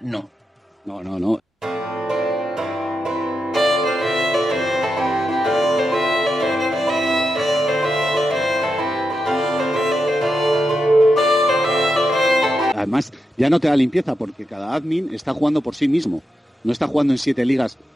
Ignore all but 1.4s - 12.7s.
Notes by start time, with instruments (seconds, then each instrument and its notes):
1.62 bouzouki A2 F3 C4 D4
2.09 bouzouki A2 F3 C4 D4
2.57 bouzouki G2 E3 C4 E4
3.05 bouzouki G2 E3 C4 E4
3.54 bouzouki A2 D3 C4 F4, fiddle D5
3.85 bouzouki A2 D3 C4 F4, fiddle C5
4.01 bouzouki A2 D3 C4 F4, fiddle E5
4.33 bouzouki D3 C4 F4, fiddle D5
4.49 bouzouki G2 E3 C4 E4, fiddle C5
4.81 bouzouki G2 E3 C4 E4, fiddle A4
4.96 bouzouki G2 E3 C4 E4, fiddle G4
5.28 bouzouki E3 C4 E4, fiddle G4
5.44 bouzouki A2 D3 C4 F4, fiddle D5
5.76 bouzouki A2 D3 C4 F4, fiddle C5
5.92 bouzouki A2 D3 C4 F4, fiddle E5
6.23 bouzouki D3 C4 F4, fiddle D5
6.40 bouzouki G2 E3 C4 E4, fiddle C5
6.59 fiddle C5
6.71 bouzouki G2 E3 C4 E4, fiddle D5
6.87 bouzouki G2 E3 C4 E4, fiddle E5
7.19 bouzouki E3 C4 E4
7.35 bouzouki A2 D3 C4 F4, fiddle D5
7.67 bouzouki A2 D3 C4 F4, fiddle C5
7.83 bouzouki A2 D3 C4 F4, fiddle E5
8.14 bouzouki D3 C4 F4, fiddle D5
8.30 bouzouki G2 E3 C4 E4, fiddle C5
8.61 bouzouki G2 E3 C4 E4, fiddle A4
8.78 bouzouki G2 E3 C4 E4, fiddle G4
9.10 bouzouki E3 C4 E4, fiddle G4
9.26 bouzouki A2 D3 C4 F4, fiddle D5
9.57 bouzouki A2 D3 C4 F4, fiddle C5
9.73 bouzouki A2 D3 C4 F4, fiddle E5
9.91 fiddle D5
10.05 bouzouki D3 C4 F4, fiddle C5
10.21 bouzouki A2 D3 A3 F4, fiddle D5
10.53 bouzouki A2 D3 A3 F4
10.69 bouzouki A2 D3 A3 F4
11.01 bouzouki D3 A3 F4
11.16 bouzouki A2 D3 C4 F4, fiddle D5, tin whistle D6
11.48 bouzouki A2 D3 C4 F4, fiddle C5, tin whistle C6
11.64 bouzouki A2 D3 C4 F4, fiddle E5, tin whistle E6
11.95 bouzouki D3 C4 F4, fiddle D5, tin whistle D6
12.11 bouzouki G2 E3 C4 E4, fiddle C5, tin whistle C6
12.42 bouzouki G2 E3 C4 E4, fiddle A4, tin whistle A5
12.58 bouzouki G2 E3 C4 E4, fiddle G4, tin whistle G5
12.69 fiddle A4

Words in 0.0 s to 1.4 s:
No. No, no, no.